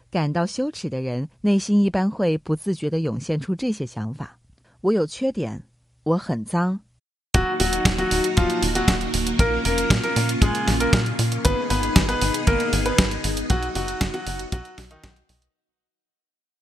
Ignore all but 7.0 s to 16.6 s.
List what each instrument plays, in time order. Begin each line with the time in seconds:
7.34 analog synth bass D#1, grand piano F#3 F#4, string machine A#3 D#4 F#4, kick, closed hi-hat
7.60 analog synth bass D#1, grand piano F#3 F#4, open hi-hat
7.73 closed hi-hat
7.85 analog synth bass D#1, kick, snare, closed hi-hat
7.98 grand piano F#3 F#4, closed hi-hat
8.11 analog synth bass D#1, open hi-hat
8.24 closed hi-hat
8.37 analog synth bass D#1, grand piano F3 F4, kick, closed hi-hat
8.50 closed hi-hat
8.62 analog synth bass D#1, open hi-hat
8.75 grand piano F#3 F#4, closed hi-hat
8.88 analog synth bass D#1, kick, snare, closed hi-hat
9.01 closed hi-hat
9.14 analog synth bass D#1, open hi-hat
9.27 closed hi-hat
9.39 analog synth bass A#1, grand piano A#3 A#4, string machine C#4 F4, kick, closed hi-hat
9.65 analog synth bass F1, grand piano A#3 A#4, open hi-hat
9.78 closed hi-hat
9.90 analog synth bass A#2, kick, snare, closed hi-hat
10.03 grand piano A#3 A#4, closed hi-hat
10.16 analog synth bass A#2, open hi-hat
10.29 closed hi-hat
10.42 analog synth bass A#1, grand piano G#3 G#4, kick, closed hi-hat
10.55 closed hi-hat
10.68 analog synth bass A#1, snare, open hi-hat
10.80 grand piano A#3 A#4, closed hi-hat
10.93 analog synth bass A#2, kick, snare, closed hi-hat
11.06 closed hi-hat
11.19 analog synth bass A#2, open hi-hat
11.32 closed hi-hat
11.45 analog synth bass G#1, string machine B3 D#4 G#4, grand piano B3 B4, kick, closed hi-hat
11.70 analog synth bass G#1, grand piano B3 B4, open hi-hat
11.83 closed hi-hat
11.96 analog synth bass G#1, kick, snare, closed hi-hat
12.09 grand piano B3 B4, closed hi-hat
12.21 analog synth bass G#1, open hi-hat
12.34 closed hi-hat
12.47 analog synth bass G#1, grand piano A#3 A#4, kick, closed hi-hat
12.60 closed hi-hat
12.73 analog synth bass G#1, open hi-hat
12.86 grand piano B3 B4, closed hi-hat
12.98 analog synth bass G#1, kick, snare, closed hi-hat
13.11 closed hi-hat
13.24 analog synth bass G#1, open hi-hat
13.37 closed hi-hat
13.50 analog synth bass B1, grand piano F#3 F#4, string machine F#4, kick, closed hi-hat
13.63 closed hi-hat
13.75 analog synth bass F#1, grand piano F#3 F#4, open hi-hat
13.88 closed hi-hat
14.01 analog synth bass F#1, kick, snare, closed hi-hat
14.14 grand piano F#3 F#4, closed hi-hat
14.27 analog synth bass F#1, open hi-hat
14.39 closed hi-hat
14.52 analog synth bass B1, grand piano F#3 F#4, kick, closed hi-hat
14.65 closed hi-hat
14.78 analog synth bass B1, snare, open hi-hat
14.91 grand piano D#3 D#4, closed hi-hat
15.04 analog synth bass B1, kick, snare, closed hi-hat
15.16 closed hi-hat
15.29 analog synth bass B1, open hi-hat
15.42 closed hi-hat